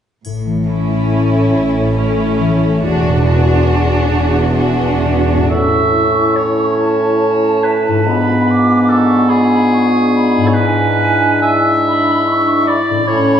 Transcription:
0.25 double bass section A1, harp A2, cello section A2, triangle
0.46 harp E3
0.68 viola section C#4, harp C#4, violin section E4 A4
0.90 harp E4
1.11 harp A4
1.33 harp C#5
1.54 double bass section A1, cello section A2, harp A4
1.76 harp C#5
1.96 viola section C#4, violin section E4 A4, harp A4
2.18 harp C#4
2.40 harp E3
2.62 harp C#4
2.81 double bass section E1, cello section E2, harp E2, viola section D4, violin section F#4 G#4
3.03 harp B2
3.23 viola section D4, harp D4, violin section F#4 G#4
3.45 harp F#4
3.67 harp G#4
3.87 harp D5
4.09 double bass section E1, cello section E2, harp G#4
4.33 harp D5
4.55 viola section D4, violin section F#4 G#4, harp G#4
4.79 harp D4
5.04 harp B2
5.29 harp D4
5.34 harp A2
5.38 harp C#4
5.43 harp E4
5.47 bassoon A2, clarinet C#4, french horn section C#4, harp A4, oboe E5, flute section C#6
5.52 french horn section E4
6.36 oboe C#5
6.81 flute section A5
7.64 oboe B4
7.88 harp G#2
7.92 harp D4
7.97 harp F4
8.01 harp B4
8.06 bassoon G#2, clarinet B3, french horn section D4 F4, flute section B5
8.51 flute section D6
8.89 oboe A4, flute section C#6
9.28 french horn section D4 F4, oboe G#4, flute section B5
9.72 flute section C#6
10.16 flute section B5
10.37 harp G#2
10.42 harp D4
10.47 harp E4, oboe C#5
10.51 harp B4, oboe B4
10.56 clarinet D4, french horn section D4 E4, flute section G#5
11.42 oboe E5
11.87 flute section B5
12.28 flute section C#6
12.68 oboe D5, flute section B5
12.90 harp A2
12.95 harp C#4
12.99 harp E4
13.04 harp A4
13.08 bassoon A2, french horn section C#4 E4, clarinet C#4, oboe C#5

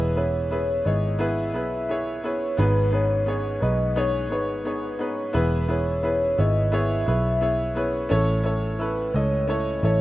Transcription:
Already playing: picked electric bass E1, upright piano E3 B3 E4 G#4 B4, soft synth lead B4
0.16 upright piano B3 E4 G#4 B4, soft synth lead C#5
0.51 upright piano B3 E4 G#4 B4
0.85 picked electric bass G#1, upright piano B3 E4 G#4 C#5, soft synth lead D#5
1.19 upright piano B3 E4 G#4 B4, soft synth lead E5
1.53 picked electric bass B1, upright piano B3 E4 G#4 B4, soft synth lead E5
1.89 upright piano B3 E4 G#4 C#5
2.23 upright piano B3 E4 G#4 B4, soft synth lead C#5
2.57 picked electric bass G#1, upright piano G#2 B3 D#4 G#4 B4, soft synth lead B4
2.92 upright piano B3 D#4 G#4 B4, soft synth lead C#5
3.26 upright piano B3 D#4 G#4 C#5
3.61 picked electric bass B1, upright piano B3 D#4 G#4 B4, soft synth lead D#5
3.96 upright piano B3 D#4 G#4 C#5, soft synth lead C#5
4.30 picked electric bass G#1, upright piano B3 D#4 G#4 C#5, soft synth lead B4
4.65 upright piano B3 D#4 G#4 C#5
4.99 upright piano B3 D#4 G#4 B4, soft synth lead C#5
5.33 picked electric bass E1, upright piano E3 B3 E4 G#4 B4, soft synth lead B4
5.68 upright piano B3 E4 G#4 B4, soft synth lead C#5
6.03 upright piano B3 E4 G#4 B4
6.38 picked electric bass G#1, upright piano B3 E4 G#4 C#5, soft synth lead D#5
6.72 upright piano B3 E4 G#4 C#5, soft synth lead E5
7.06 picked electric bass B1, upright piano B3 E4 G#4 B4, soft synth lead E5
7.41 upright piano B3 E4 G#4 C#5
7.75 upright piano B3 E4 G#4 B4, soft synth lead C#5
8.09 picked electric bass A1, upright piano A2 C#4 E4 A4 C#5
8.44 upright piano C#4 E4 A4 C#5
8.79 upright piano C#4 E4 A4 B4, soft synth lead B4
9.14 picked electric bass C#2, upright piano C#4 E4 A4 D#5, soft synth lead C#5
9.48 upright piano C#4 E4 A4 C#5
9.83 picked electric bass A1, upright piano C#4 E4 A4 C#5

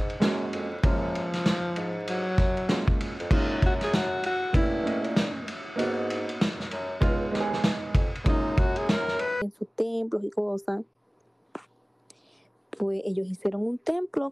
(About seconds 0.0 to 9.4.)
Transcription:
Already playing: bassoon G#2
0.10 ride
0.20 bassoon F#2, grand piano G#3 A#3 C#4 F#4, snare, hi-hat pedal, ride
0.53 bassoon F2, ride
0.84 bassoon F#2, alto saxophone F3, grand piano G#3 A#3 C#4 F4, kick, ride
1.15 ride
1.33 snare, ride
1.46 snare, hi-hat pedal, ride
1.76 bassoon G#2, ride
2.07 alto saxophone F#3, ride
2.38 bassoon F#2, kick, snare, ride
2.57 ride
2.69 grand piano G#3 A#3 C#4 F4, snare, hi-hat pedal, ride
2.88 kick
3.00 ride
3.20 bassoon F2, ride
3.30 bassoon F#2, grand piano G#3 A#3 C#4 F4, alto saxophone D#4, kick, crash
3.62 kick, ride
3.67 alto saxophone F#4
3.81 alto saxophone G#4, snare, ride
3.93 alto saxophone F#4, snare, hi-hat pedal, ride
4.23 alto saxophone F#4, ride
4.53 bassoon G2, grand piano A3 A#3 C#4 E4, alto saxophone E4, kick, ride
4.83 grand piano A3 A#3 C#4 D#5, ride
5.04 bassoon A#2, ride
5.16 snare, hi-hat pedal, ride
5.48 ride
5.76 bassoon G#2, grand piano A#3 B3 D#4 F#4, ride
6.10 ride
6.29 ride
6.41 snare, hi-hat pedal, ride
6.59 bassoon F#2, snare
6.71 bassoon F#2, ride
7.01 bassoon C#2, grand piano G#3 B3 D#4 F4, kick, ride
7.31 bassoon D#2, grand piano G#3 B3 D#4 G4, snare, ride
7.40 grand piano G#4
7.53 snare
7.64 snare, hi-hat pedal, ride
7.95 bassoon F2, kick, ride
8.15 ride
8.24 bassoon F#2, grand piano G#3 A#3 C#4 F4, kick, ride
8.29 alto saxophone D#4
8.57 alto saxophone F#4, kick, ride
8.76 alto saxophone G#4, ride
8.89 alto saxophone A#4, snare, hi-hat pedal, ride
9.08 snare
9.19 alto saxophone B4, ride

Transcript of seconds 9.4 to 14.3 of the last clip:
en sus templos y cosas. Pues ellos hicieron un templo